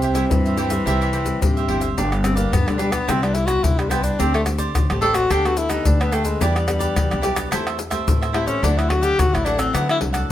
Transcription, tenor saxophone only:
Already playing: C3
0.30 E3
1.42 C3
2.23 C4
2.36 A#3
2.53 B3
2.68 D3
2.79 G3
2.92 B3
3.09 C4
3.23 D4
3.34 E4
3.46 F#4
3.63 E4
3.79 G3
3.90 B3
4.03 D4
4.20 C4
4.35 A3
5.02 A4
5.15 F#4
5.31 G4
5.46 F#4
5.58 E4
5.70 D#4
5.86 D4
6.01 B3
6.13 A3
6.26 G#3
6.42 G3
8.34 E4
8.47 C#4
8.63 D4
8.78 E4
8.89 F#4
9.03 G4
9.19 F#4
9.34 E4
9.45 D4
9.59 C4
9.75 B3
9.90 E4

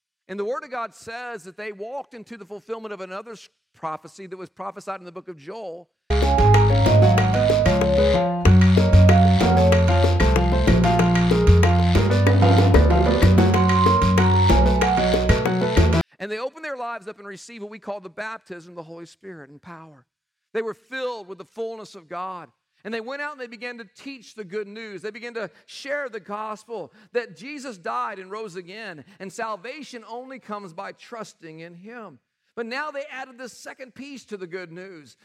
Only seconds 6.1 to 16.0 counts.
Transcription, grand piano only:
6.22 C#4 C#5 F5
6.37 G#3 G#4 G#5
6.70 C#4 C#5 F5
7.02 F#3 F#4 F#5
7.34 B3 B4 D#5
7.66 F3 F4 F5
7.98 G#3 G#4 B4
8.13 F3 F4 F5
8.45 F#3 F#4 F#5
8.77 A#3 A#4 C#5
9.09 F#3 F#4 F5
9.40 A#3 A#4 C#5
9.56 A3 A4 C#5
9.88 F3 F4 F5
10.20 A3 A4 C5
10.36 F3 F4 F5
10.52 A3 A4 C5
10.84 F3 F4 F5
11.00 F3 F4 F5
11.31 G#3 G#4 A#4
11.63 F3 F4 F5
11.95 G#3 G#4 A#4
12.10 B3 B4 D5
12.42 F3 F4 F5
12.74 B3 B4 D5
12.90 F3 F4 F5
13.06 B3 B4 D5
13.38 F#3 F#4 F#5
13.54 F#3 F#4 F#5
13.86 A#3 A#4 C#5
14.18 F#3 F#4 F#5
14.50 A#3 A#4 C#5
14.65 A3 A4 B4
14.97 F#3 F#4 F#5
15.29 A3 A4 B4
15.45 F#3 F#4 F#5
15.61 A3 A4 B4
15.93 E3 E4 E5

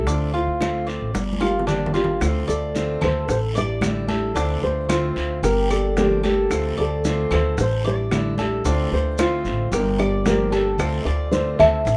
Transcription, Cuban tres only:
0.07 D4
0.34 F4
0.87 D5
1.41 F4
1.67 D4
1.94 F4
2.48 D5
3.01 A4
3.55 D5
4.09 A4
4.36 D4
4.89 F4
5.43 G4
5.70 D5
6.23 A4
6.77 D5
7.31 A4
7.85 D5
8.39 A4
8.65 D4
9.19 F4
9.72 G4
9.99 D5
10.52 A4
11.06 D5
11.60 A4

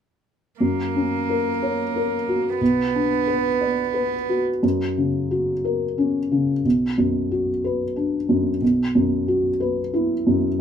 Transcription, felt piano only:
0.60 F#2
0.95 C#4
1.29 A#4
1.63 C#5
1.96 A#4
2.29 F#4
2.61 B1
2.95 D4
3.27 B4
3.61 D5
3.94 B4
4.29 F#4
4.63 F#2
4.97 C#3
5.31 F#4
5.64 A#4
5.98 C#4
6.31 C#3
6.64 B1
6.98 F#2
7.31 F#4
7.64 B4
7.96 D4
8.29 F#2
8.62 B1
8.95 F#2
9.28 F#4
9.60 B4
9.94 E4
10.27 F#2

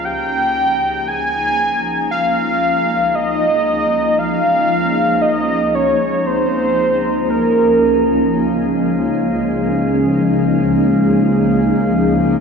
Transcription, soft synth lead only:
0.05 G5
1.08 G#5
2.11 F5
3.15 D#5
4.19 F5
5.22 D#5
5.75 C#5
6.27 C5
7.30 A#4

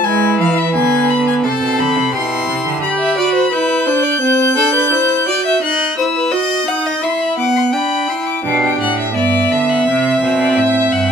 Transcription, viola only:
0.05 E4
0.76 B3
1.45 C4
2.14 E4
2.82 G4
3.17 F#4
3.51 E4
3.87 D4
4.21 C4
4.56 D4
4.90 E4
5.27 F#4
5.62 D#4
5.98 E4
6.32 F#4
6.66 D#4
7.01 E4
7.37 B3
7.73 D4
8.08 E4
8.44 D4
9.14 B3
9.87 C4

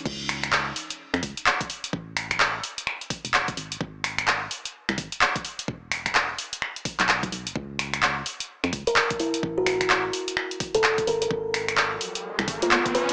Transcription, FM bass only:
0.05 C#2
1.14 F2
1.23 C#2
1.93 A1
3.25 E1
3.57 G#1
3.81 G#1
4.89 C2
4.98 G#1
5.68 E1
7.00 B1
7.23 B1
7.32 B1
7.46 E1
7.56 C#2
8.64 F2
8.73 C#2
9.43 A1
10.75 E1
11.07 G#1
11.31 G#1
12.39 C2
12.48 G#1

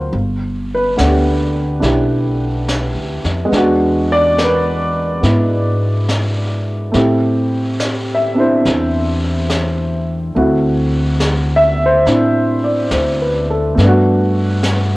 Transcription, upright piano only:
Already playing: F#3 A#3 C4 F4 F#4 C5 F5
0.75 B4
0.96 A3 B3 D4 F#5
1.07 G4
1.80 D4 E4 G4
3.45 G#3 B3
3.53 D4 F#4
4.12 D5
4.38 A#4
4.43 B4
5.20 B3 E4
6.92 A3 C4 E4
6.96 G4
8.14 E5
8.34 C4 D4 E4
8.40 C5
10.35 A3 C4 E4 F#4
11.56 E5
11.86 C5
12.06 C4 D4 E4
12.64 D5
12.93 C5
13.22 B4
13.50 A4
13.75 A3
13.79 B3 D4
13.87 F#4

